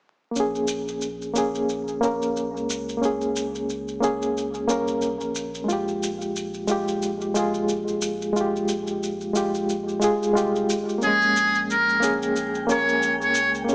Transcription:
0.31 A#3
0.36 A#1 C#4, maracas
0.40 G#4
0.55 maracas
0.68 maracas
0.88 maracas
1.01 maracas
1.22 maracas
1.34 A#3 C#4, maracas
1.38 G#4
1.55 maracas
1.69 maracas
1.88 maracas
2.01 A#3 C#4, maracas
2.05 A#4
2.22 maracas
2.36 maracas
2.55 C#2, maracas
2.70 maracas
2.89 maracas
2.97 A#3
3.02 C#4 G#4, maracas
3.21 maracas
3.36 maracas
3.55 maracas
3.70 maracas
3.88 maracas
4.00 A#3 C#4 G#4, maracas
4.22 maracas
4.38 maracas
4.54 maracas
4.67 C2 A#3 C#4, maracas
4.71 A#4
4.88 maracas
5.02 maracas
5.21 A#1, maracas
5.35 maracas
5.55 maracas
5.64 G#3
5.68 A#1 F4, maracas
5.73 G4
5.88 maracas
6.03 maracas
6.21 maracas
6.36 maracas
6.54 maracas
6.67 G#3 F4, maracas
6.71 G4
6.88 maracas
7.03 maracas
7.21 maracas
7.34 G#3 F4, maracas
7.39 G#4
7.54 maracas
7.69 maracas
7.87 A#1, maracas
8.02 maracas
8.22 maracas
8.33 G#3 F4, maracas
8.41 G4
8.56 maracas
8.69 maracas
8.87 maracas
9.03 maracas
9.21 maracas
9.33 G#3 F4 G4, maracas
9.55 maracas
9.70 maracas
9.89 maracas
10.00 G#3 F4, maracas
10.04 G#4
10.23 maracas
10.33 C2 G#3 F4, maracas
10.37 G4
10.56 maracas
10.69 G#1, maracas
10.89 maracas
10.98 A#1 G#3 A#3 C#4 G5, maracas
11.04 G#3 G#4
11.22 maracas
11.36 maracas
11.55 maracas
11.70 A#4, maracas
11.89 maracas
12.00 A#3 C#4 G#4, maracas
12.22 maracas
12.36 maracas
12.55 maracas
12.67 A#3 C#4 C#5, maracas
12.72 A#4
12.89 maracas
13.02 maracas
13.21 C#2 C#5, maracas
13.35 maracas
13.55 maracas
13.64 A#3
13.69 C#4, maracas

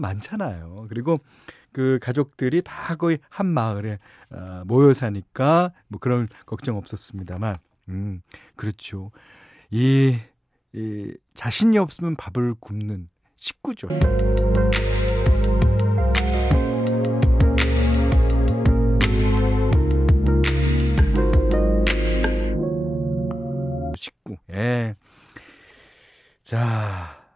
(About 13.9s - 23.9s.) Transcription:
Already playing: D#3 F#3 A#3 F4 F#4 C#5
14.00 G#1 G#2 G#3 F#4 A#4 C5, kick, closed hi-hat
14.04 C5
14.19 closed hi-hat
14.37 closed hi-hat
14.53 G#2 G#3 F#4 A#4, closed hi-hat
14.57 C5
14.73 clap, closed hi-hat
14.91 closed hi-hat
15.08 closed hi-hat
15.26 G#1, kick, closed hi-hat
15.44 closed hi-hat
15.62 G#2, kick, closed hi-hat
15.80 closed hi-hat
15.98 C2 G#4 F5
16.15 A#4 F#5, clap, closed hi-hat
16.34 F#4 D#5, closed hi-hat
16.49 A#2 A#3 C#4 G#4, kick, closed hi-hat
16.54 C5
16.87 closed hi-hat
17.05 closed hi-hat
17.22 A#1, kick, closed hi-hat
17.39 C#2 A#2 A#3 C#4 G#4, kick, closed hi-hat
17.43 A#4
17.58 clap, closed hi-hat
17.76 closed hi-hat
17.94 closed hi-hat
18.12 A#1, kick, closed hi-hat
18.30 closed hi-hat
18.48 A#2, closed hi-hat
18.64 G#1 A#2 A#3 C#4 G#4, kick, closed hi-hat
18.68 A#4
18.99 G#2 G#3 C4 F#4 A4 C5, clap, closed hi-hat
19.03 A4
19.20 closed hi-hat
19.37 closed hi-hat
19.70 C#2 C#3 G#3 A#3 D#4 F4, kick, closed hi-hat
19.75 A#4
19.91 closed hi-hat
20.09 C#2, kick, closed hi-hat
20.24 C#3 G#3 D#4 F4, closed hi-hat
20.28 A#4
20.44 clap, closed hi-hat
20.62 closed hi-hat
20.80 closed hi-hat
20.97 G#1, kick, cross-stick, closed hi-hat
21.13 F#3 G#3 C4 D#4 F4 F#4 A#4, closed hi-hat
21.18 C5
21.33 G#1, kick, closed hi-hat
21.49 G#3 D#4 F4 F#4 A#4, closed hi-hat
21.53 D#5
21.87 clap, closed hi-hat
22.05 closed hi-hat
22.23 cross-stick, closed hi-hat
22.54 D#3 A#3
22.58 D#2 C#3 F#3 F4 F#4 F5
22.63 C#5
23.31 finger snap

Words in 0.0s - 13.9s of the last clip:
많잖아요. 그리고 그 가족들이 다 거의 한 마을에 어, 모여 사니까 뭐 그런 걱정 없었습니다만, 음, 그렇죠. 이, 이 자신이 없으면 밥을 굶는 식구죠,